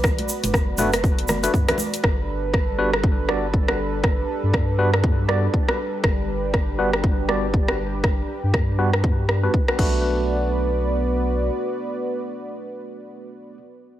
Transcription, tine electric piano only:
X:1
M:4/4
L:1/16
Q:"Swing 16ths" 1/4=120
K:Bm
V:1 name="Tine electric piano"
z6 [A,B,DFB] z4 [A,B,DFB] z [A,B,DFB] z2 | z6 [G,B,DFB] z3 [G,B,DFd] z2 [G,B,DFB] z2 | z6 [G,B,DFB] z3 [G,B,DFd] z2 [G,B,DFB] z2 | z6 [G,B,DFB] z3 [G,B,DFd] z2 [G,B,DFB] z2 |
z6 [G,B,DFB] z4 [G,B,DFB] z [G,B,DFB] [A,B,DFB]2- | [A,B,DFB]16- | [A,B,DFB]16 |]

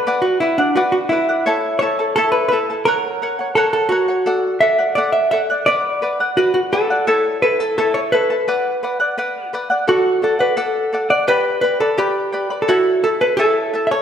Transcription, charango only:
X:1
M:2/4
L:1/16
Q:1/4=86
K:Bm
V:1 name="Charango"
[Bdf]2 [Bdf] [df] [Bdf]2 [Bdf] [df] | [EAcea]2 [EAea] [EAa] [EAcea]2 [EAea] [EAa] | [^Acf]2 [Acf] [cf] [Acf]2 [Acf] [cf] | [Adf]2 [Adf] [df] [Adf]2 [Adf] [df] |
[Bdf]2 [Bdf] [df] [Bdf]2 [Bdf] [df] | [EAcea]2 [EAea] [EAa] [EAcea]2 [EAea] [EAa] | [Bdf]2 [Bdf] [df] [Bdf]2 [Bdf] [df] | [Adf]2 [Adf] [df] [Adf]2 [Adf] [df] |
[GBdgb]2 [Bdgb] [Bdb] [GBdgb]2 [Bdgb] [Bdb] | [EAcea]2 [EAea] [EAa] [EAcea]2 [EAea] [EAa] |]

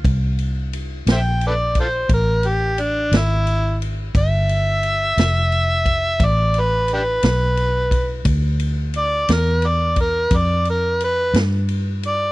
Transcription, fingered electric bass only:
X:1
M:12/8
L:1/8
Q:3/8=58
K:Gmix
V:1 name="Fingered electric bass" clef=bass
C,,3 _B,,,3 A,,,3 _A,,,3 | G,,,3 F,,,3 A,,,3 B,,,3 | D,,3 E,,3 F,,3 G,,3 |]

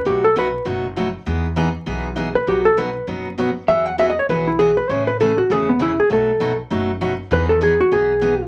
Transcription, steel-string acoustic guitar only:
X:1
M:4/4
L:1/8
Q:"Swing" 1/4=198
K:E
V:1 name="Steel-string acoustic guitar"
[B,,F,A,DF] z [B,,F,A,DF] z [B,,F,A,DF] z [B,,F,A,DF] z | [E,B,DG] z [E,B,DG] z [E,B,DG] z [E,B,DG] z | [B,,F,B,DF] z [B,,F,B,DF] z [B,,F,B,DF] z [B,,F,B,DF] z | [E,F,B,FG] z [E,F,B,FG] z [E,F,B,FG] z [E,F,B,FG] z |
[C,E,A,CG] z [C,E,A,CG] z [C,E,A,CG] z [C,E,A,CG] z | [B,,F,A,DF] z [B,,F,A,DF] z [B,,F,A,DF] z [B,,F,A,DF] z | [E,B,DG] z [E,B,DG] z [E,B,DG] z [E,B,DG] z |]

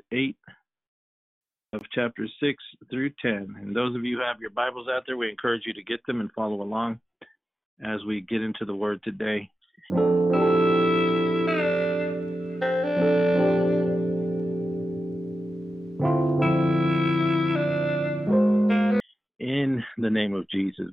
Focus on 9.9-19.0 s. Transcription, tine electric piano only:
X:1
M:4/4
L:1/8
Q:"Swing 16ths" 1/4=79
K:F
V:1 name="Tine electric piano"
[F,CDA] [F,CDGA]3 z4 | [F,CDA] [F,CDG]3 z4 | [D,CEF] [D,F,CE]3 z2 [^G,^F^A^B]2 |]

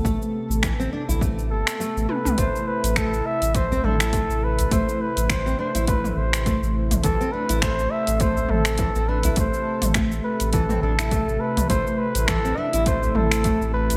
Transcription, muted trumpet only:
X:1
M:4/4
L:1/8
Q:"Swing 16ths" 1/4=103
K:Am
V:1 name="Muted trumpet"
z4 z A2 B | c B A e c A2 B | c B c c B c2 z | A B c e c A2 B |
c2 z B A A2 B | c B A e c A2 B |]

